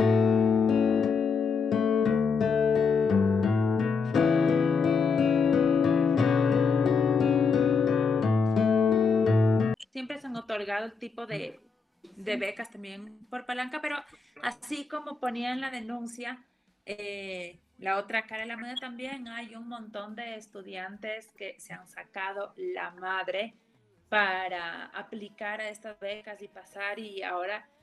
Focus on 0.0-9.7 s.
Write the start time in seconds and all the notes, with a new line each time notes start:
Already playing: A3
0.00 A2 F#4
0.69 C#4
1.03 muted steel-string acoustic guitar stroke
1.72 A3
2.05 D2
2.41 A3
2.76 F#4
3.10 G2
3.43 A2
3.79 B2
4.14 C#3 E3 B3 C#4 E4
4.48 B3
4.84 E4
5.18 C#4
5.53 B3
5.84 E3
6.17 B2 D3 B3 C#4 F#4
6.52 B3
6.86 F#4
7.20 C#4
7.53 B3
7.87 D3
8.22 A2
8.56 A3
8.92 F#4
9.26 A2
9.60 B2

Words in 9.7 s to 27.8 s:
siempre se han otorgado el tipo de, becas también por palanca, pero así como ponía en la denuncia, eh, la otra cara de la moneda también hay un montón de estudiantes que se han sacado la madre para aplicar a estas becas y pasar y ahora